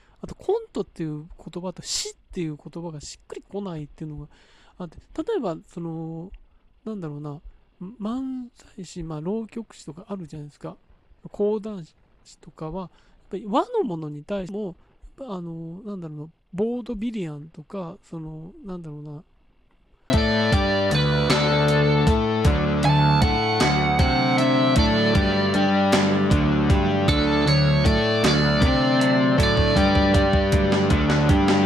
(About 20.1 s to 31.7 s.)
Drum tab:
HH |x-x-x-x-x-x-|x-x-x-x-x-x-|x-x-x-x-x-x-|x-x-x-x-x-x-|
SD |------o-----|------o-----|------o-----|------o-----|
BD |o-o-------o-|o---o---o---|o-o-----o-o-|o---o---o---|

HH |x-x-x-x-x-x-|
SD |-------o-o-o|
BD |ooooooo-o-o-|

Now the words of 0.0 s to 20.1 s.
あとコントっていう言葉と死っていう言葉がしっくりこないっていうのがあって、例えば、その、なんだろうな、漫才師、まあ、浪曲師とかあるじゃないですか。講談師とかは、やっぱり和のものに対しても、あの、なんだろうな、ボードビリアンとか、その、なんだろうな、